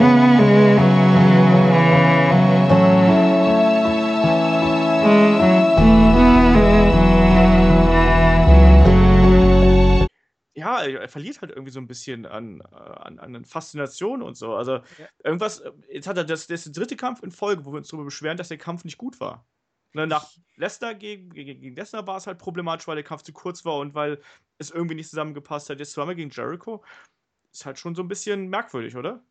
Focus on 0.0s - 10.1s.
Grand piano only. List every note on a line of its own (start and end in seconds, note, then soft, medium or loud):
0.00 0.39 C#3 medium
0.39 0.76 C#3 soft
0.77 1.14 C#3 soft
1.16 1.52 C#3 soft
1.54 1.91 C#3 soft
1.93 2.29 C#3 soft
2.31 2.68 C#3 soft
2.70 5.73 C#4 medium
3.08 3.84 E4 soft
3.47 4.96 A3 soft
3.85 4.61 E4 soft
4.24 5.73 E3 soft
4.62 5.38 E4 soft
5.39 5.76 E4 soft
5.78 6.14 E3 soft
6.16 6.53 E3 soft
6.55 6.92 E3 soft
6.94 7.30 E3 soft
7.31 7.68 E3 soft
7.69 8.06 E3 soft
8.07 8.44 E3 soft
8.46 8.83 E3 soft
8.85 9.22 F#3 medium
9.24 9.61 F#3 soft
9.62 10.00 F#3 soft
10.01 10.08 F#3 soft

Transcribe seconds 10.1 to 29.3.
ja, er verliert halt irgendwie so ein bisschen an, an, an Faszination und so. Also ja. irgendwas, jetzt hat er das, das ist der dritte Kampf in Folge, wo wir uns darüber beschweren, dass der Kampf nicht gut war. Ne, nach Leicester gegen, gegen, gegen Lesnar war es halt problematisch, weil der Kampf zu kurz war und weil es irgendwie nicht zusammengepasst hat. Jetzt zweimal gegen Jericho. Ist halt schon so ein bisschen merkwürdig, oder?